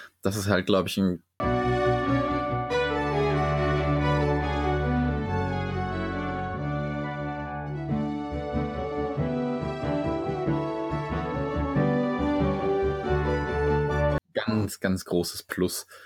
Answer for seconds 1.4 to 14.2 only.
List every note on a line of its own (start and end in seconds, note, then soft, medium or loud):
1.40 1.51 B1 medium
1.40 1.51 B2 medium
1.40 2.67 F#3 medium
1.40 2.66 D4 medium
1.40 2.05 F#4 loud
1.40 2.67 D5 medium
1.40 2.29 D5 medium
1.40 2.67 F#5 medium
1.40 2.06 F#5 medium
1.40 2.07 F#5 medium
1.65 1.73 B1 medium
1.65 1.73 B2 medium
1.86 1.94 B1 medium
1.86 1.95 B2 medium
2.06 2.15 B1 medium
2.06 2.16 B2 medium
2.06 2.28 C#4 medium
2.06 2.28 C#5 medium
2.27 2.37 B1 medium
2.27 2.37 B2 medium
2.27 2.49 D4 medium
2.27 2.50 D5 medium
2.27 2.37 D5 medium
2.27 2.74 F#5 medium
2.50 2.58 B1 medium
2.50 2.59 B2 medium
2.70 5.24 D2 medium
2.70 5.24 D3 medium
2.70 5.12 F#3 medium
2.70 5.12 D4 medium
2.70 2.91 B4 loud
2.70 3.83 D5 medium
2.70 5.11 D5 medium
2.70 3.13 D5 medium
2.70 5.03 F#5 medium
2.70 2.80 B5 loud
2.92 3.14 A4 medium
2.92 3.13 A5 medium
3.13 3.34 G#4 loud
3.13 3.97 E5 medium
3.13 3.35 G#5 medium
3.35 3.55 F#4 medium
3.35 3.56 F#5 medium
3.35 3.55 F#5 medium
3.56 3.77 F#4 loud
3.56 3.77 F#5 medium
3.56 3.78 F#5 medium
3.77 3.99 D4 medium
3.77 3.99 D5 medium
3.77 4.00 D5 medium
3.98 4.20 B4 medium
3.98 4.55 D5 medium
3.98 5.24 F#5 medium
3.98 4.21 B5 medium
4.20 4.29 A4 medium
4.20 4.42 A5 medium
4.41 4.63 G#4 medium
4.41 4.63 G#5 medium
4.63 4.85 F#4 medium
4.63 4.85 F#5 medium
4.83 5.06 B3 medium
4.83 5.05 B4 medium
4.83 5.06 B4 medium
4.83 5.30 D5 medium
5.05 5.28 A3 medium
5.05 5.27 A4 medium
5.27 6.53 F#1 medium
5.27 6.54 F#2 medium
5.27 5.68 F#3 medium
5.27 5.68 C#4 medium
5.27 5.38 A4 medium
5.27 5.68 C#5 medium
5.27 5.71 C#5 medium
5.27 5.68 F#5 medium
5.27 5.49 A5 medium
5.48 5.71 G#4 medium
5.48 5.70 G#5 medium
5.48 5.59 G#5 medium
5.69 6.56 F#3 soft
5.69 6.57 C#4 soft
5.69 5.92 F#4 medium
5.69 6.56 A4 medium
5.69 6.56 C#5 soft
5.69 5.91 F#5 medium
5.69 6.56 F#5 medium
5.69 5.93 F#5 medium
5.92 6.13 E4 medium
5.92 6.13 E5 medium
5.92 6.14 E5 medium
6.14 6.35 D4 medium
6.14 6.36 D5 medium
6.14 6.35 D5 soft
6.36 6.44 C#4 medium
6.36 6.58 C#5 soft
6.36 6.45 C#5 soft
6.57 7.67 D2 soft
6.57 7.68 A3 soft
6.57 7.43 D4 medium
6.57 7.68 D4 soft
6.57 7.65 D5 soft
6.57 7.44 D5 soft
6.57 7.65 F#5 soft
6.57 6.97 F#5 soft
7.04 7.13 B5 medium
7.24 7.45 A5 soft
7.46 7.67 G#5 soft
7.66 7.74 F#4 soft
7.66 7.69 F#5 soft
7.66 7.89 F#5 soft
7.74 7.90 E4 medium
7.74 7.88 E5 soft
7.89 7.97 D2 medium
7.89 7.97 D3 medium
7.89 8.09 A3 medium
7.89 8.30 D4 medium
7.89 9.15 A4 soft
7.89 8.30 D5 medium
7.89 9.15 D5 soft
7.89 9.14 F#5 soft
8.31 8.41 D2 soft
8.31 8.40 D3 soft
8.31 8.41 A3 soft
8.31 8.53 D4 medium
8.31 8.78 B4 medium
8.31 8.40 D5 medium
8.52 8.62 D2 medium
8.52 8.62 D3 medium
8.52 8.74 A3 medium
8.52 8.62 B3 medium
8.52 8.75 B4 medium
8.74 8.83 D2 soft
8.74 8.83 D3 soft
8.74 8.84 G3 soft
8.74 8.89 C#4 medium
8.74 9.18 A4 soft
8.74 8.90 C#5 soft
8.89 8.96 D4 medium
8.89 9.04 D5 medium
8.97 9.05 D2 soft
8.97 9.05 D3 soft
8.97 9.05 A3 soft
9.04 9.11 C#4 medium
9.04 9.19 C#5 medium
9.17 9.26 D2 medium
9.17 9.79 D3 medium
9.17 9.27 D3 medium
9.17 9.39 E3 medium
9.17 9.60 B3 medium
9.17 10.48 G4 soft
9.17 9.63 B4 medium
9.17 9.62 B4 medium
9.17 10.45 E5 medium
9.17 10.47 E5 medium
9.17 10.45 G5 medium
9.59 9.69 D2 soft
9.59 9.69 D3 soft
9.59 9.70 E3 soft
9.59 9.69 E4 medium
9.59 10.07 G4 medium
9.59 9.82 E5 medium
9.82 9.91 D2 medium
9.82 9.91 D3 medium
9.82 10.03 E3 medium
9.82 10.03 D4 medium
9.82 10.05 D5 medium
10.03 10.12 D2 soft
10.03 10.12 D3 soft
10.03 10.25 E4 medium
10.03 10.92 B4 medium
10.03 10.12 E5 medium
10.25 10.34 D2 medium
10.25 10.34 D3 soft
10.25 10.34 E3 soft
10.25 10.32 G4 medium
10.25 10.33 G5 medium
10.33 10.48 F#4 medium
10.33 10.47 F#5 medium
10.46 10.55 D2 medium
10.46 10.55 D3 medium
10.46 10.67 E3 medium
10.46 10.89 E4 medium
10.46 11.73 A4 medium
10.46 11.72 C#5 medium
10.46 11.78 C#5 medium
10.46 10.88 E5 medium
10.46 11.73 A5 medium
10.89 10.98 D2 soft
10.89 10.99 D3 soft
10.89 10.99 E3 medium
10.89 11.12 E4 medium
10.89 11.74 A4 medium
10.89 11.11 E5 medium
11.11 11.20 D2 medium
11.11 11.20 D3 medium
11.11 11.31 E3 medium
11.11 11.32 B3 medium
11.11 11.33 B4 medium
11.32 11.42 D2 medium
11.32 11.40 D3 medium
11.32 11.41 D3 medium
11.32 11.48 C#4 medium
11.32 11.47 C#5 medium
11.47 11.63 D4 medium
11.47 11.61 D5 medium
11.53 11.64 D2 medium
11.53 11.62 D3 medium
11.53 11.61 E3 medium
11.62 11.76 C#4 medium
11.62 11.76 C#5 medium
11.75 11.85 D2 medium
11.75 12.36 D3 medium
11.75 11.84 D3 medium
11.75 11.96 G3 medium
11.75 12.19 B3 medium
11.75 13.02 G4 medium
11.75 12.19 B4 medium
11.75 12.17 D5 medium
11.75 13.02 D5 medium
11.75 13.04 D5 medium
11.75 13.02 G5 medium
12.18 12.28 D2 medium
12.18 12.27 D3 medium
12.18 12.26 G3 medium
12.18 12.40 D4 medium
12.18 12.61 B4 medium
12.18 12.40 D5 medium
12.40 12.49 D2 medium
12.40 12.49 D3 medium
12.40 12.60 G3 medium
12.40 12.62 C#4 medium
12.40 12.62 C#5 medium
12.61 12.70 D2 medium
12.61 12.69 D3 medium
12.61 12.69 F#3 medium
12.61 13.04 G4 medium
12.61 13.05 B4 medium
12.61 13.05 G5 medium
12.82 12.92 D2 medium
12.82 12.92 D3 medium
12.82 12.90 G3 medium
13.03 13.43 D2 medium
13.03 13.43 D3 medium
13.03 13.12 A3 medium
13.03 13.12 F#4 medium
13.03 13.25 F#4 medium
13.03 13.90 A4 medium
13.03 13.12 D5 medium
13.03 14.18 F#5 medium
13.03 13.27 F#5 medium
13.03 14.18 A5 medium
13.25 13.34 A3 medium
13.25 13.34 F#4 medium
13.25 13.35 B4 medium
13.25 13.33 D5 medium
13.25 13.48 B5 medium
13.46 13.86 D2 medium
13.46 13.86 D3 medium
13.46 13.56 A3 medium
13.46 13.55 F#4 medium
13.46 13.89 A4 medium
13.46 13.54 D5 medium
13.46 13.90 A5 medium
13.67 13.77 A3 medium
13.67 13.77 F#4 medium
13.67 13.75 D5 medium
13.89 14.18 D2 medium
13.89 14.18 D3 medium
13.89 13.99 A3 medium
13.89 14.18 F#4 medium
13.89 13.99 F#4 medium
13.89 14.11 D5 loud
13.89 13.98 D5 medium
13.89 13.99 D6 medium
14.11 14.18 A3 medium
14.11 14.18 F#4 medium
14.11 14.18 C#5 medium
14.11 14.18 D5 medium
14.11 14.18 C#6 medium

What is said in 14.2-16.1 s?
ganz, ganz großes Plus,